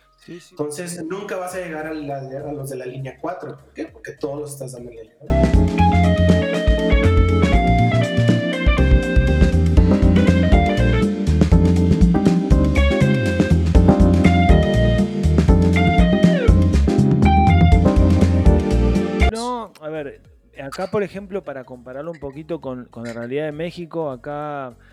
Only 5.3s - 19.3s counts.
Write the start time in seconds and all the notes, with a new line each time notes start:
Already playing: C2 A#3 C4 D4 G4 E5 A5
5.30 E3
5.43 snare
5.53 F2 F3 A3 C#4 D#4 G#4, kick, hi-hat pedal, ride
5.68 snare, ride
5.79 F2 G#5, ride
5.93 F2 F5, snare
6.03 D#5, hi-hat pedal, ride
6.17 F2, ride
6.28 F3 A3 C#4 D#4 A4, snare, ride
6.43 C#5
6.54 D#5, snare, hi-hat pedal, ride
6.67 kick, snare, ride
6.77 F3 A3 C#4 D#4 A4, ride
6.91 C#5, kick
7.03 F2 A4, hi-hat pedal, ride
7.17 kick, ride
7.28 F3 A3 C#4 D#4 G#4, ride
7.42 C#5, snare
7.52 A#1 F3 A#3 C4 D4 G4 F5, kick, hi-hat pedal, ride
7.67 A#1, ride
7.78 A#2, ride
7.92 A#2 E5, snare
8.02 D5, hi-hat pedal, ride
8.17 A#2, snare, ride
8.28 F3 A#3 C4 D4 E4, snare, ride
8.53 C5, hi-hat pedal, ride
8.67 D5, kick
8.78 C2 F3 A#3 C4 D4 G4 C5, ride
8.91 kick
9.03 muted fretless electric bass stroke, hi-hat pedal, ride
9.16 C2, kick, ride
9.27 D2 F3 A#3 C4 D4 G4, ride
9.41 kick, snare
9.52 E2, hi-hat pedal, ride
9.66 ride
9.77 F2 G3 C4 D4 D#4 A4, kick, crash
9.91 G3 C4 D4 D#4 C5, snare, high conga
10.02 F2, kick, hi-hat pedal, ride
10.16 B4, snare, ride, high conga
10.27 F2 C5, snare, hi-hat pedal, ride
10.43 D#5
10.52 D#2 G3 A#3 D4 F4 A4 F5, kick, hi-hat pedal, ride
10.66 D5, ride
10.77 A#1 C5, hi-hat pedal, ride
10.93 A4
11.02 hi-hat pedal, ride, high conga
11.27 D#2, snare, hi-hat pedal, ride
11.41 snare
11.51 F2 G3 C4 D4 D#4 A4, kick, hi-hat pedal, ride, low conga
11.65 snare, ride
11.76 hi-hat pedal, ride
11.91 snare, high conga, low conga
12.01 F3, kick, hi-hat pedal, ride
12.14 G3 C4 D4 D#4 G4, high conga
12.25 F3, snare, hi-hat pedal, ride
12.50 D2 G3 C4 D4 D#4 C5, kick, hi-hat pedal, ride, low conga
12.64 ride
12.75 C#2 C#5, hi-hat pedal, ride
12.90 G#3 C4 D#4 F4 G4, snare
13.00 C#3 C5, hi-hat pedal, ride, high conga
13.14 ride
13.25 F2, snare, hi-hat pedal, ride
13.40 snare
13.50 E2, hi-hat pedal, ride, low conga
13.65 snare
13.75 F2 G3 C4 D4 D#4 A4, kick, hi-hat pedal, ride
13.88 G3 C4 D4 D#4 F4, snare, high conga, low conga
14.00 F2, kick, hi-hat pedal, ride
14.14 snare, ride, high conga
14.24 F2 F5, snare, hi-hat pedal, ride
14.49 D#2 D3 G3 A#3 F4 A4 D#5, kick, hi-hat pedal, ride, low conga
14.63 ride
14.74 A#1, hi-hat pedal, ride
14.98 hi-hat pedal, ride, high conga
15.23 D#2, hi-hat pedal, ride
15.38 snare
15.48 F2 G3 C4 D4 D#4 A4, kick, hi-hat pedal, ride, low conga
15.62 snare, ride
15.73 hi-hat pedal, ride
15.77 F5
15.87 high conga, low conga
15.98 F3 D#5, kick, hi-hat pedal, ride
16.12 G3 C4 D#4 F4 G4, high conga
16.23 F3, snare, hi-hat pedal, ride
16.48 F2 G3 C4 D4 D#4 C5, kick, hi-hat pedal, ride, high conga, low conga
16.62 ride
16.73 C#2, snare, hi-hat pedal
16.87 G#3 C4 D#4 F4 G4, snare
16.98 C#3, hi-hat pedal, high conga
17.11 high tom, high conga
17.22 D#2 G5, hi-hat pedal, mid tom, high conga
17.37 high conga
17.47 F2 F5, floor tom, hi-hat pedal, low conga
17.61 floor tom, low conga
17.71 F2 D#3 G3 C4 D4 D#4 G4 A4 D5, kick, hi-hat pedal, ride
17.85 G3 C4 D4 D#4 C5, snare, high conga, low conga
17.96 F2, kick, hi-hat pedal, ride
18.10 snare, ride, high conga
18.21 F2, snare, hi-hat pedal, ride
18.45 D#2 F3 G3 A#3 D4 F4 A4, kick, hi-hat pedal, ride, low conga
18.59 ride
18.70 A#1, hi-hat pedal, ride
18.95 hi-hat pedal, ride, high conga
19.20 C2 F5, snare, hi-hat pedal, ride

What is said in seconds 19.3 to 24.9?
No, a ver, acá, por ejemplo, para compararlo un poquito con, la realidad de México, acá